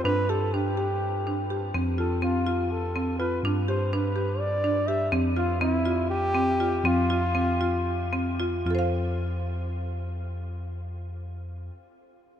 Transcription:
X:1
M:7/8
L:1/8
Q:1/4=123
K:Flyd
V:1 name="Flugelhorn"
B A G4 z | z A F2 A2 B | z c B2 d2 e | z F E2 G3 |
F4- F z2 | z6 z | z6 z |]
V:2 name="Marimba"
D G D G2 D G | C F C F2 C F | D G D G2 D G | C F C F2 C F |
C F C F2 C F | [FAcf]6- [FAcf]- | [FAcf]6- [FAcf] |]
V:3 name="Tine electric piano" clef=bass
G,,6- G,, | F,,6- F,, | G,,6- G,, | F,,6- F,, |
F,,6- F,, | F,,6- F,,- | F,,6- F,, |]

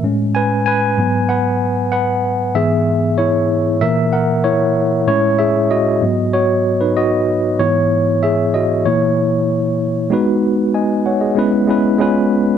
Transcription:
X:1
M:4/4
L:1/16
Q:1/4=95
K:C#m
V:1 name="Tine electric piano"
z2 [Bg]2 [Bg]4 [Bf]4 [Bf]4 | [Ge]4 [Ec]4 [^Ae]2 [Af]2 [Ec]4 | [Ec]2 [Ge]2 [Fd]4 [Fc]3 [DB] [Fd]4 | [Ec]4 [Ge]2 [Fd]2 [Ec]6 z2 |
z4 [dg]2 [cf] [Gd]2 z6 z |]
V:2 name="Tine electric piano"
[A,,G,C]6 [G,,F,B,]8- [G,,F,B,]2 | [G,,E,B,]6 z2 [^A,,E,^A,]8 | [A,,G,C]6 [G,,F,B,]2 z8 | [G,,E,B,]8 [^A,,E,^A,]8 |
[G,B,DFB]6 z2 [G,B,CEB]2 [G,B,CEB]2 [G,B,C^EB]4 |]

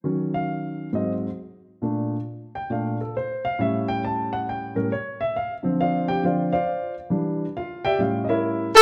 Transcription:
X:1
M:4/4
L:1/8
Q:"Swing" 1/4=136
K:Dm
V:1 name="Saxophone section"
z8 | z8 | z8 | z8 |
z6 z A |]
V:2 name="Grand piano"
z f3 ^d z3 | z3 g f A c f | e g a ^f g B ^c e | f z [Fcdf] [Gg] [Fcdf] [Fcdf]2 z |
z2 [Ff] [Gdeg] [Ff] [EB^c_e=e]2 z |]
V:3 name="Grand piano" clef=bass
[_E,_G,_D]4 [^G,,^F,^B,] z3 | [B,,A,D] z3 [B,,A,D] z3 | [A,,G,^C]4- [A,,G,C] [A,,G,C] z2 | z [D,F,C]3 [D,F,C] z3 |
[E,G,D] z3 [A,,G,^C]3 z |]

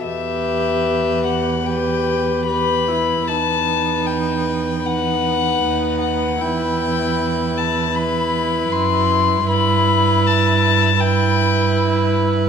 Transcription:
X:1
M:4/4
L:1/8
Q:1/4=77
K:Em
V:1 name="Violin"
e3 f g2 b2 | a2 g2 f3 f | g3 a b2 c'2 | b2 a2 g3 z |]
V:2 name="Violin"
B4 B2 B2 | B4 B4 | B4 B4 | B4 B4 |]
V:3 name="Viola"
G4 G2 G E | ^D4 D4 | E4 E4 | E4 E4 |]
V:4 name="Cello" clef=bass
E,,8 | E,,6 ^D,,2 | E,,6 F,,2 | G,,8 |]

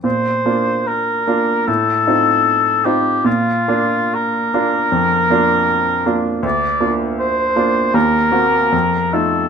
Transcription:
X:1
M:4/4
L:1/8
Q:1/4=76
K:Bb
V:1 name="Oboe"
c2 B2 A3 G | F2 B6 | d z c2 B3 A |]
V:2 name="Grand piano"
B,, [B,DF]2 [B,DF] A,, [CEF]2 [CEF] | B,, [B,DF]2 [B,DF] F,, [B,DF]2 [B,DF] | D,, [B,DF]2 [B,DF] E,, [B,C_G] F,, [A,EF] |]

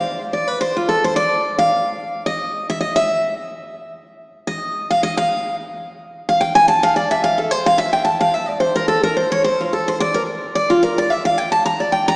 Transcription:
X:1
M:4/4
L:1/8
Q:"Swing" 1/4=217
K:F
V:1 name="Steel-string acoustic guitar"
f z d =B c F A c | d3 f4- f | _e3 =e _e =e3 | z8 |
_e3 f e f3 | z4 z f g _a | a f d e f A c f | e g a f e d c B |
A B c _d c F A c | d B z2 d F B d | e f g a b d g b |]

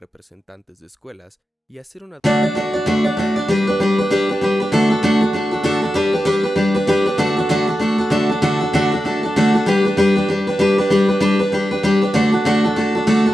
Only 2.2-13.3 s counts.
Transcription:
X:1
M:4/4
L:1/8
Q:"Swing" 1/4=194
K:D
V:1 name="Steel-string acoustic guitar"
[D,A,DFd] [DFd] [A,DFd] [DFd] [D,A,DFd] [DFd] [A,DFd] [DFd] | [G,DGB] [DGB] [G,DGB] [DGB] [G,DGB] [DGB] [G,DGB] [DGB] | [D,A,DFA] [DFA] [D,A,DFA] [DFA] [A,DFA] [DFA] [D,A,DFA] [DFA] | [G,DGB] [DGB] [G,DGB] [DGB] [G,DGB] [DGB] [G,DGB] [DGB] |
[D,A,DFA] [DFA] [D,A,DFA] [DFA] [A,DFA] [DFA] [D,A,DFA] [DFA] | [D,A,DFA] [DFA] [D,A,DFA] [DFA] [A,DFA] [DFA] [D,A,DFA] [DFA] | [G,DGB] [DGB] [G,DGB] [DGB] [G,DGB] [DGB] [G,DGB] [DGB] | [G,DGB] [DGB] [G,DGB] [DGB] [G,DGB] [DGB] [G,DGB] [DGB] |
[D,A,DFA] [DFA] [D,A,DFA] [DFA] [A,DFA] [DFA] [D,A,DFA] [DFA] |]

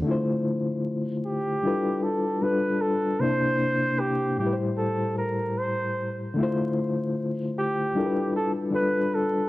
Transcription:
X:1
M:4/4
L:1/16
Q:"Swing 16ths" 1/4=76
K:Dm
V:1 name="Flugelhorn"
z6 G4 A2 =B2 A2 | c4 G2 G2 A2 B2 c3 z | z6 G4 A2 =B2 A2 |]
V:2 name="Reed electric piano"
[D,A,EFc]8 [G,DEFA=B]4 [G,DFAB]4 | [C,B,DEc]6 [A,,G,EG=Bc]8- [A,,G,EGBc]2 | [D,A,EFc]8 [G,DEFAB=B]4 [G,DFAB]4 |]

